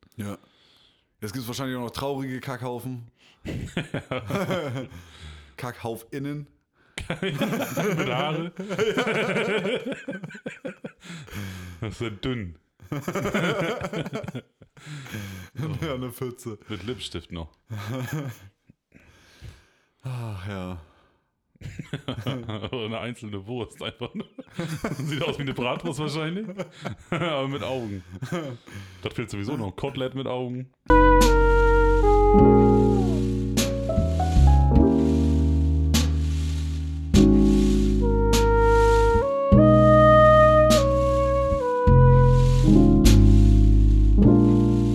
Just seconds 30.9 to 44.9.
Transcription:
Already playing: F#1 G#3 C#4 D#4 F#4 B4 C#5
31.21 brush sweep, snare, hi-hat pedal
31.26 A#4
32.03 G#4
32.34 G#3 C#4
32.38 A#1 F#4, brush sweep
32.44 A#4
33.57 C#5, brush sweep, snare, hi-hat pedal
33.89 E5
33.97 E2
34.20 F#5
34.36 C#2
34.47 G#5
34.71 D#2 A#3, brush sweep
34.75 C#4 E4
34.83 G4
35.94 brush sweep, snare, hi-hat pedal
37.14 G#1 D#3 G#3 C#4 F#4, brush sweep, snare
38.03 A#4
38.33 brush sweep, snare, hi-hat pedal
39.14 muted upright bass stroke
39.22 C#5
39.51 B1 G#3 B3, brush sweep
39.55 D#4 D#5
40.70 brush sweep, snare, hi-hat pedal
40.78 C#5
41.51 muted upright bass stroke
41.61 B4
41.87 F1, brush sweep
42.64 D#3 G#3
42.72 C#4 F4
43.04 G#1, brush sweep, snare, hi-hat pedal
44.18 G#3, brush sweep
44.22 A#1 A#3 D4
44.28 F4

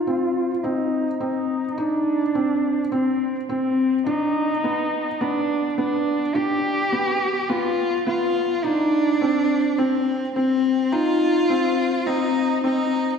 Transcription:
Already playing: F4
0.07 C4
0.63 C4 D#4
1.20 C4 D#4
1.78 D4 D#4
2.35 C4
2.92 C4
3.49 C4
4.06 D4 D#4
4.64 B3
5.21 B3 D4
5.78 B3 D4
6.35 D4 G4
6.92 B3
7.49 B3 F4
8.07 B3 F4
8.64 D4 D#4
9.21 C4
9.78 C4
10.35 C4
10.92 D#4 F4
11.50 C4
12.06 C4 D#4
12.64 C4 D#4

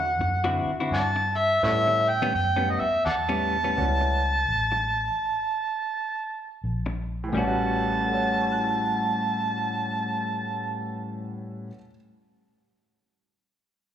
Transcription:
Already playing: E2 F#5
0.19 F#2, muted clean electric guitar stroke
0.44 D3 C4 E4 F#4
0.65 muted fingered electric bass stroke
0.80 D3 C4 E4 F#4
0.91 G2 D5 F#5 A5
1.16 muted clean electric guitar stroke
1.38 E5
1.63 A2 G3 B3 C#4 E4 A4 B4 C#5 E5
1.87 muted clean electric guitar stroke
2.09 G5
2.22 A2 G3 B3 C#4
2.35 F#2 G5, muted clean electric guitar stroke
2.57 A2 G3 B3 C#4
2.70 D#5
2.80 E5, muted fingered electric bass stroke
3.06 E2 D5 F#5 A5, muted clean electric guitar stroke
3.29 A2 G3 B3 C#4
3.64 A2 G3 B3 C#4
3.77 C#2 G3 B3 C#4 E4 F#4
4.01 muted clean electric guitar stroke
4.48 A1
4.72 muted clean electric guitar stroke
6.64 A#1
6.86 muted clean electric guitar stroke
7.24 A2
7.28 E3
7.33 A1 A2 G3 C#4 F#4 A5
7.38 B3
7.43 C#4
7.48 F#4
8.07 A4
8.14 C#5
8.22 F#5
8.31 A5
8.41 C#6
8.52 F#6
8.63 A6

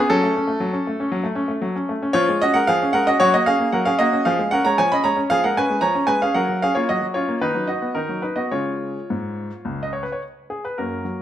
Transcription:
Already playing: G#4
0.10 F#3 C#4 A4
0.23 A3
0.36 C#4
0.47 A3
0.60 F#3
0.73 C#4
0.87 A3
1.00 C#4
1.12 F#3
1.24 A3
1.35 C#4
1.48 A3
1.62 F#3
1.76 C#4
1.89 A3
2.02 C#4
2.13 F3 F4 C#5
2.29 G#3
2.42 C#4 F#4 D#5
2.54 G#3 A#4 F#5
2.67 F3 G#4 F5
2.82 C#4
2.93 G#3 A#4 F#5
3.07 C#4 F#4 D#5
3.20 F#3 F#4 C#5
3.34 A#3 F#4 D#5
3.46 C#4 G#4 F5
3.59 A#3
3.72 F#3 A#4 F#5
3.85 C#4 G#4 F5
3.99 A#3 F#4 D#5
4.12 C#4
4.25 F3 G#4 F5
4.39 G#3
4.51 C#4 A#4 F#5
4.65 G#3 C#5 A#5
4.78 F3 C#5 G#5
4.92 C#4 D#5 B5
5.04 G#3 C#5 A#5
5.17 C#4
5.30 F3 G#4 F5
5.44 G#3 A#4 F#5
5.57 C#4 B4 G#5
5.70 G#3
5.81 F3 C#5 A#5
5.95 C#4
6.07 G#3 B4 G#5
6.22 C#4 G#4 F5
6.34 F#3 A#4 F#5
6.48 F#3
6.62 C#4 G#4 F5
6.75 A#3 F4 C#5
6.89 F#3 F#4 D#5
7.02 F#3
7.14 C#4 F4 C#5
7.28 A#3
7.41 D#3 D#4 B4
7.55 F#3
7.67 D#4 F#4 D#5
7.82 B3
7.95 D#3 D#4 A#4
8.09 F#3
8.22 D#4 B4
8.36 B3 F#4 D#5
8.51 C#3 G#3 F4 C#5
9.10 G#2
9.65 C#2
9.83 D#5
9.93 C#5
10.03 B4
10.12 C#5
10.50 G#4
10.65 B4
10.78 F#2 A#3 F#4 A#4
11.05 F#3

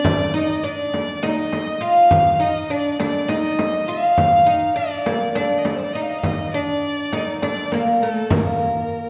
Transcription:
Already playing: D4 D5
0.05 frame drum
0.34 D#4 D#5
0.64 D4 D5
0.94 frame drum
1.23 D#4 D#5, frame drum
1.53 frame drum
1.81 F4 F5
2.11 frame drum
2.40 D#4 D#5
2.70 D4 D5
2.99 D4 D5, frame drum
3.28 D#4 D#5, frame drum
3.59 frame drum
3.88 F4 F5
4.18 frame drum
4.46 D#4
4.76 D4 D5
5.06 A#3, frame drum
5.35 D4 D5, frame drum
5.58 D#5
5.65 D5, frame drum
5.75 C5
5.84 D5
5.93 D#4 D#5
6.02 F5
6.09 D#5
6.18 F5
6.23 D#5, frame drum
6.53 D4 D5
7.13 D#4, frame drum
7.42 D4 D5, frame drum
7.71 A#3 A#4, frame drum
8.02 A3 A4
8.30 A#3 A#4, frame drum

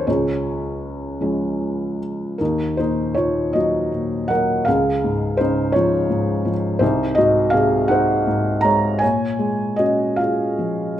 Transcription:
0.07 C#2 F4 G#4 C#5
1.21 F3 G#3 C#4
2.38 D#2 D#4 A#4
2.77 A#2 D#4 C5
3.14 D#3 F4 C#5
3.53 F#3 F#4 D#5
3.92 A#2
4.28 F#3 A#4 F#5
4.65 C#2 G#4 F5
5.04 G#2
5.37 C#3 D#4 C5
5.72 F3 F4 C#5
6.10 G#2
6.45 F3
6.79 C2 D#4 C5
7.15 G#2 F#4 D#5
7.50 C3 G#4 F5
7.88 D#4 C5 F#5
8.27 G#2
8.61 G#3 C#5 A#5
8.99 A#2 C#5 G#5
9.39 G#3
9.76 C#4 F#4 D#5
10.16 F4 G#4 F5
10.59 F3

